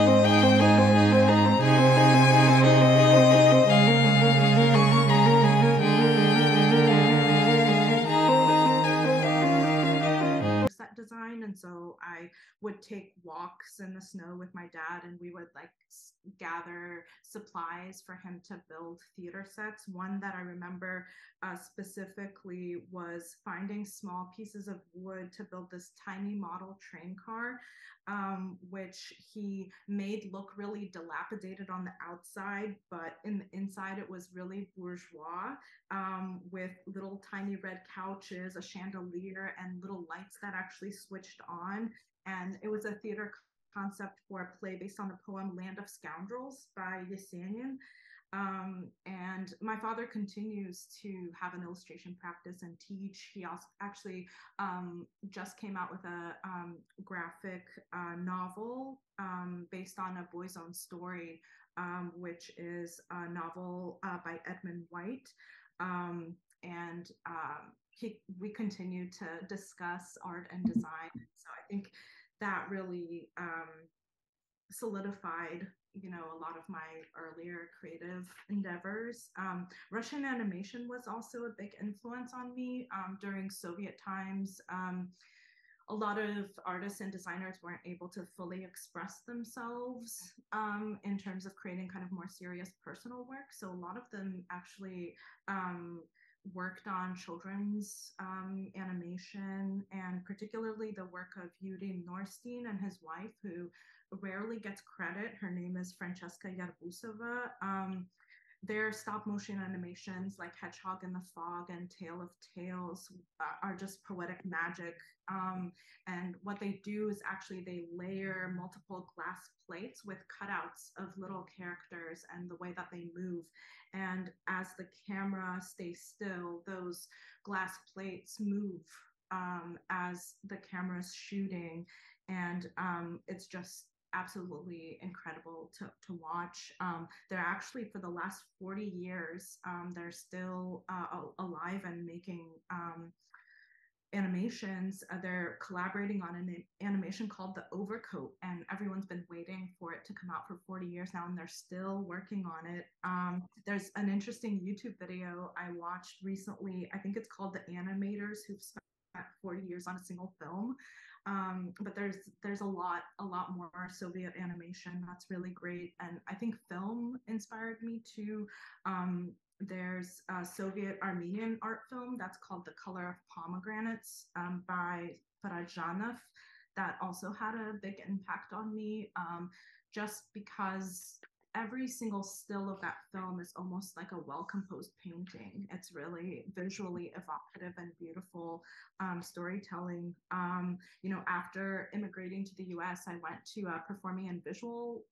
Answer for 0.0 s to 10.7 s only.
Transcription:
0.00 1.57 G#2 medium
0.00 0.26 D#5 medium
0.07 0.25 C4 soft
0.07 0.24 C5 soft
0.24 0.45 D#4 soft
0.24 0.44 G#4 medium
0.24 0.62 G5 medium
0.43 0.63 C4 medium
0.43 0.61 C5 medium
0.59 0.80 D#4 medium
0.59 0.79 G#4 medium
0.59 1.30 G#5 medium
0.77 0.94 C4 soft
0.77 0.93 C5 soft
0.93 1.14 D#4 soft
0.93 1.13 G#4 medium
1.12 1.30 C4 medium
1.12 1.30 C5 medium
1.28 1.47 D#4 medium
1.28 1.47 G#4 soft
1.28 1.61 A#5 medium
1.45 1.62 C4 soft
1.45 1.60 C5 medium
1.60 3.65 C3 medium
1.60 1.81 D#4 medium
1.60 1.79 G#4 medium
1.60 2.63 G#5 medium
1.78 1.98 C4 medium
1.78 1.98 C5 soft
1.96 2.15 D#4 medium
1.96 2.15 G#4 medium
2.13 2.30 C4 soft
2.13 2.30 C5 soft
2.31 2.51 D#4 medium
2.31 2.49 G#4 medium
2.47 2.68 C4 medium
2.47 2.65 C5 medium
2.63 2.85 D#4 medium
2.63 2.83 G#4 medium
2.63 3.72 D#5 loud
2.81 2.99 C4 soft
2.81 2.97 C5 medium
2.97 3.19 D#4 soft
2.97 3.14 G#4 medium
3.12 3.33 C5 soft
3.18 3.36 C4 soft
3.31 3.54 D#4 soft
3.31 3.53 G#4 soft
3.52 3.68 C4 soft
3.52 3.69 C5 soft
3.68 5.81 C#3 medium
3.68 3.89 G#3 medium
3.68 3.89 G#4 medium
3.68 4.76 F5 medium
3.87 4.07 A#3 medium
3.87 4.06 A#4 soft
4.04 4.24 G#3 medium
4.04 4.22 G#4 soft
4.21 4.39 A#3 soft
4.21 4.39 A#4 soft
4.39 4.58 G#3 soft
4.39 4.58 G#4 soft
4.57 4.77 A#3 medium
4.57 4.76 A#4 medium
4.74 4.94 G#3 medium
4.74 4.92 G#4 medium
4.74 5.11 C#6 medium
4.91 5.07 A#3 soft
4.91 5.08 A#4 soft
5.08 5.27 G#3 soft
5.08 5.27 G#4 medium
5.08 5.47 A#5 medium
5.26 5.44 A#3 soft
5.26 5.45 A#4 soft
5.42 5.63 G#3 soft
5.42 5.64 G#4 soft
5.42 5.79 G#5 medium
5.61 5.79 A#3 soft
5.61 5.80 A#4 soft
5.79 8.05 D3 medium
5.79 5.99 G#3 soft
5.79 6.02 G#4 medium
5.79 6.89 G5 medium
5.98 6.18 A#3 soft
5.98 6.19 A#4 soft
6.17 6.36 G#3 medium
6.17 6.37 G#4 soft
6.35 6.52 A#3 soft
6.35 6.52 A#4 soft
6.53 6.72 G#3 soft
6.53 6.72 G#4 soft
6.70 6.91 A#3 soft
6.70 6.92 A#4 soft
6.87 7.09 G#3 soft
6.87 7.11 G#4 soft
6.87 8.06 F5 medium
7.08 7.26 A#3 soft
7.08 7.26 A#4 soft
7.27 7.49 G#3 soft
7.27 7.49 G#4 soft
7.47 7.70 A#3 soft
7.47 7.70 A#4 soft
7.68 7.90 G#3 soft
7.68 7.89 G#4 soft
7.88 8.07 A#3 soft
7.88 8.07 A#4 soft
8.06 10.44 D#3 medium
8.06 8.30 D#4 soft
8.06 8.29 G#4 medium
8.06 8.86 A#5 medium
8.28 8.49 C4 soft
8.28 8.50 C5 soft
8.48 8.67 D#4 soft
8.48 8.68 G#4 soft
8.66 8.84 C4 soft
8.66 8.85 C5 soft
8.84 9.07 D#4 soft
8.84 9.06 G#4 soft
8.84 9.25 G#5 medium
9.04 9.24 C4 soft
9.04 9.23 C5 soft
9.23 9.46 D#4 soft
9.23 9.43 G4 soft
9.23 10.04 F5 medium
9.42 9.65 C#4 soft
9.42 9.63 F4 soft
9.62 9.85 D#4 soft
9.62 9.84 G4 soft
9.82 10.02 C#4 soft
9.82 10.00 F4 soft
10.01 10.24 D#4 soft
10.01 10.22 G4 soft
10.01 10.42 D#5 medium
10.21 10.42 C#4 soft
10.21 10.41 F4 soft
10.42 10.67 G#2 soft
10.42 10.66 D#4 soft
10.42 10.63 G#4 soft
10.42 10.67 C5 medium
10.62 10.67 C4 soft
10.62 10.67 C5 soft

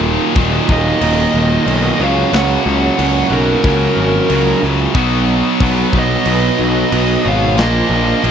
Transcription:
0.00 0.17 D#1 loud
0.00 0.34 D#2 loud
0.00 0.35 A#2 loud
0.00 0.35 D#3 loud
0.00 2.01 F#3 loud
0.00 1.99 A#3 medium
0.00 1.99 D#4 loud
0.35 0.59 D#1 medium
0.35 0.68 D#2 medium
0.35 0.68 A#2 medium
0.35 0.68 D#3 medium
0.35 kick medium
0.35 crash medium
0.68 0.92 D#1 medium
0.68 0.98 D#2 medium
0.68 0.99 A#2 loud
0.68 1.00 D#3 loud
0.68 kick medium
0.72 1.98 A#4 medium
0.72 2.03 D#5 medium
1.00 1.25 D#1 loud
1.00 1.65 D#2 loud
1.00 1.66 A#2 medium
1.00 1.66 D#3 loud
1.00 crash medium
1.34 1.57 D#1 medium
1.67 1.90 B1 medium
1.67 1.98 D#2 medium
1.67 1.98 A#2 loud
1.67 1.98 D#3 medium
1.67 crash medium
1.99 2.23 C#2 medium
1.99 2.30 F#2 loud
1.99 2.31 C#3 loud
1.99 2.33 F#3 loud
1.99 4.61 A#3 loud
1.99 4.61 C#4 loud
1.99 4.61 F#4 loud
1.99 2.31 C#5 medium
2.04 2.35 F5 loud
2.32 2.56 C#2 medium
2.32 2.96 F#2 loud
2.32 2.97 C#3 loud
2.32 2.98 F#3 loud
2.32 3.28 C#5 medium
2.32 3.29 F#5 loud
2.32 snare loud
2.32 crash medium
2.66 2.89 C#2 loud
2.97 3.22 C#2 medium
2.97 3.30 F#2 medium
2.97 3.31 C#3 medium
2.97 3.32 F#3 loud
2.97 crash medium
3.31 3.54 B1 loud
3.31 3.62 F#2 medium
3.31 3.63 C#3 medium
3.31 3.64 F#3 loud
3.31 4.59 F#4 medium
3.31 4.59 A#4 medium
3.63 3.87 C#2 loud
3.63 4.29 F#2 loud
3.63 4.29 C#3 loud
3.63 4.30 F#3 loud
3.63 kick loud
3.63 crash medium
3.97 4.20 G#1 medium
4.30 4.53 C#2 medium
4.30 4.61 F#2 medium
4.30 4.62 C#3 loud
4.30 4.62 F#3 loud
4.30 crash medium
4.63 4.86 C#2 medium
4.63 4.93 F#2 medium
4.63 4.94 C#3 loud
4.63 4.94 F#3 medium
4.95 5.41 B1 loud
4.95 5.60 B2 loud
4.95 5.60 F#3 loud
4.95 5.60 B3 loud
4.95 7.57 D#4 loud
4.95 7.57 F#4 loud
4.95 kick loud
4.95 crash medium
5.60 5.84 B1 medium
5.60 5.92 B2 medium
5.60 5.92 F#3 loud
5.60 5.93 B3 medium
5.60 kick loud
5.60 crash medium
5.93 6.16 B1 medium
5.93 6.24 B2 loud
5.93 6.25 F#3 loud
5.93 6.26 B3 medium
5.93 kick medium
5.97 7.23 B4 medium
5.97 7.31 D#5 medium
6.25 6.49 B1 loud
6.25 6.90 B2 loud
6.25 6.91 F#3 loud
6.25 6.91 B3 loud
6.25 crash medium
6.59 6.82 B1 medium
6.92 7.15 B1 loud
6.92 7.23 B2 loud
6.92 7.24 F#3 loud
6.92 7.24 B3 loud
6.92 crash medium
7.24 7.58 G#1 medium
7.24 7.55 B2 medium
7.24 7.56 F#3 medium
7.24 7.56 B3 loud
7.24 7.56 C#5 loud
7.24 7.60 F5 loud
7.57 7.81 A#1 loud
7.57 8.22 A#2 loud
7.57 8.23 F3 loud
7.57 8.23 A#3 loud
7.57 8.30 D4 loud
7.57 8.30 F4 loud
7.57 8.30 A#4 medium
7.57 8.30 D#5 loud
7.57 snare loud
7.57 crash medium
7.89 8.13 A#1 medium
8.23 8.30 A#1 loud
8.23 8.30 A#2 loud
8.23 8.30 F3 medium
8.23 8.30 A#3 medium
8.23 crash medium

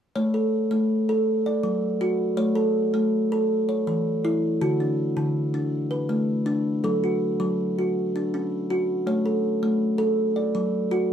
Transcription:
0.16 0.52 A3 medium
0.16 0.71 C#5 medium
0.34 0.89 A4 medium
0.71 1.08 A3 medium
1.09 1.27 A4 medium
1.46 2.01 D5 medium
1.63 2.01 F#3 medium
2.01 2.38 F#4 medium
2.37 2.75 A3 medium
2.37 2.93 C#5 medium
2.55 3.12 A4 medium
2.94 3.31 A3 medium
3.32 3.50 A4 medium
3.69 4.24 C#5 medium
3.87 4.24 E3 medium
4.25 4.61 E4 medium
4.61 4.98 D3 medium
4.61 5.17 F#4 medium
4.80 5.35 D4 medium
5.17 5.54 D3 medium
5.54 5.91 D4 medium
5.91 6.46 B4 medium
6.09 6.46 A3 medium
6.46 6.83 D4 medium
6.84 7.21 F#3 medium
6.84 7.39 A4 medium
7.04 7.58 F#4 medium
7.40 7.77 F#3 medium
7.79 8.14 F#4 medium
8.16 8.70 D4 medium
8.34 8.70 C#4 medium
8.70 9.07 F#4 medium
9.07 9.44 A3 medium
9.07 9.62 C#5 medium
9.26 9.81 A4 medium
9.63 9.99 A3 medium
9.98 10.17 A4 medium
10.36 10.92 D5 medium
10.55 10.92 F#3 medium
10.91 11.12 F#4 medium

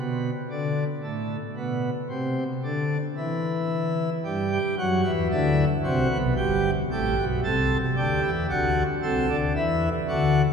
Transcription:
0.00 0.31 B2 medium
0.50 0.84 D3 medium
1.03 1.36 A2 medium
1.57 1.90 B2 medium
2.10 2.43 C3 medium
2.64 2.97 D3 medium
3.17 4.10 E3 medium
4.24 4.58 G2 medium
4.24 4.58 G3 medium
4.52 4.75 G4 medium
4.78 5.01 F#2 medium
4.78 5.01 F#3 medium
4.78 5.12 F#4 medium
5.05 5.28 E2 medium
5.05 5.28 E3 medium
5.31 5.64 D2 medium
5.31 5.64 D3 medium
5.31 5.65 E4 medium
5.84 6.07 C2 medium
5.84 6.07 C3 medium
5.84 6.17 F#4 medium
6.11 6.34 B1 medium
6.11 6.34 B2 medium
6.36 6.70 G1 medium
6.36 6.70 G2 medium
6.36 6.70 G4 medium
6.91 7.15 A1 medium
6.91 7.14 A2 medium
6.91 7.24 G4 medium
7.17 7.41 B1 medium
7.17 7.41 B2 medium
7.44 7.77 C2 medium
7.44 7.77 C3 medium
7.44 7.77 A4 medium
7.97 8.20 D2 medium
7.97 8.20 D3 medium
7.97 8.30 G4 medium
8.23 8.46 E2 medium
8.23 8.46 E3 medium
8.49 8.83 D2 medium
8.49 8.83 D3 medium
8.49 8.83 F#4 medium
9.03 9.26 C2 medium
9.03 9.26 C3 medium
9.03 9.36 A4 medium
9.29 9.53 D2 medium
9.29 9.52 D3 medium
9.56 9.89 E2 medium
9.56 9.89 E3 medium
9.56 9.89 E4 medium
10.08 10.42 D2 medium
10.08 10.42 D3 medium
10.08 10.42 F#4 medium

